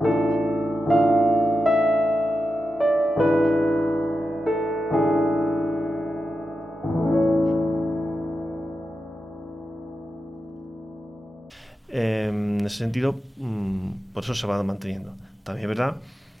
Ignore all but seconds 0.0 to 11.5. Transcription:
grand piano
0.00 A1 A3 D4 F4 A4
0.86 A1 A3 D4 F5
0.90 F4
1.66 E5
2.80 D5
3.16 A1 G#3 D4 E4 B4
4.46 A4
4.90 A1 G#3 D4 E4 G#4
6.83 A1
6.89 E2
6.94 E3
6.99 A3
7.05 C#4
7.10 E4 C#5

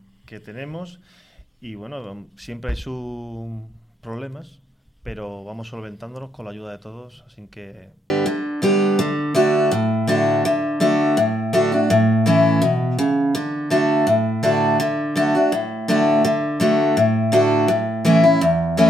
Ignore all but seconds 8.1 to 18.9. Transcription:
steel-string acoustic guitar
Already playing: G2 D3 G3 B3 G4
8.62 D3 G3 B3 G4
8.99 D3
9.35 D3 A3 D4 F#4
9.71 A2
10.07 D3 A3 D4 F#4
10.45 D3
10.80 D3 A3 D4 F#4
11.17 A2
11.53 D3 A3 D4 F#4
11.72 D4 F#4
11.90 A2
12.26 E3 A3 C#4 E4
12.62 B2
12.99 C#3
13.35 D3
13.70 D3 A3 D4 F#4
14.07 A2
14.43 D3 A3 D4 F#4
14.80 D3
15.15 D3 A3 D4 F#4
15.35 D4 F#4
15.52 A2
15.88 D3 A3 D4 F#4
16.25 D3
16.60 D3 A3 D4 F#4
16.97 A2
17.32 D3 A3 D4 F#4
17.68 A2
18.05 E3 A3 C#4 E4
18.24 C#4 E4
18.41 E2
18.77 E3 A3 C#4 E4

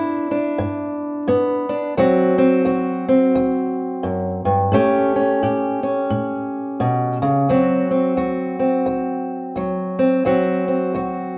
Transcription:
steel-string acoustic guitar
Already playing: G2 B3 D4 E4
0.31 D4
0.58 G2
1.28 G2 B3
1.69 D4
1.97 D2 F#3 C4 F#4
2.38 C4
2.65 D2 F#4
3.08 C4
3.35 D2
4.03 F#2
4.45 G2
4.72 A2 A3 C#4 G4
5.16 C#4
5.43 A2 G4
5.83 C#4
6.10 A2
6.80 B2
7.22 C#3
7.49 D2 F#3 C4 F#4
7.91 C4
8.17 D2 F#4
8.59 C4
8.86 D2
9.56 D2 F#3
9.99 C4
10.25 D2 F#3 C4 F#4
10.68 C4
10.94 D2 F#4

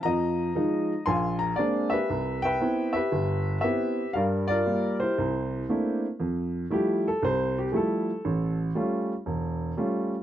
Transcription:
grand piano
0.03 F2 F3 D#5 A#5
0.55 F3 G#3 D#4
1.06 A#1 F5 G#5 C6
1.39 A#5
1.56 G#3 A#3 C4 D4 D5
1.90 G4 B4 E5
2.10 C2
2.42 B4 E5 G5
2.61 B3 C4 E4
2.93 G4 B4 E5
3.12 G1
3.61 B3 C4 E4 G4 B4 E5
4.13 G2 G3 A#4 D5 F5
4.48 F4 A#4 D5
4.66 G3 A#3 F4
5.00 E4 G4 C5
5.18 C2
5.69 A3 A#3 C4 D4 E4
6.20 F2
6.70 F3 G3 A3 E4 G4
7.08 A4
7.23 C2 C5
7.59 G4
7.72 F3 G3 A3 E4 G#4
7.76 A4
8.25 A1
8.75 G3 A3 C#4 F4
9.26 E1
9.77 G3 A3 C#4 F4

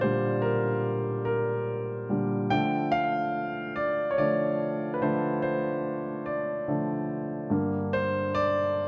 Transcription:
grand piano
Already playing: A#2 D3 G3 D5
0.01 A#2 D3 G3 C5
0.42 A#4
1.25 A#4
2.09 A#2 D3 G3
2.50 D3 F3 A3 G5
2.92 F5
3.76 D5
4.11 C#5
4.18 D3 F3 A3 D5
4.94 B4
5.01 D3 F3 A3 C5
5.42 C5
6.26 D5
6.68 D3 F3 A3
7.50 G2 D3 A#3
7.93 C5
8.35 D5

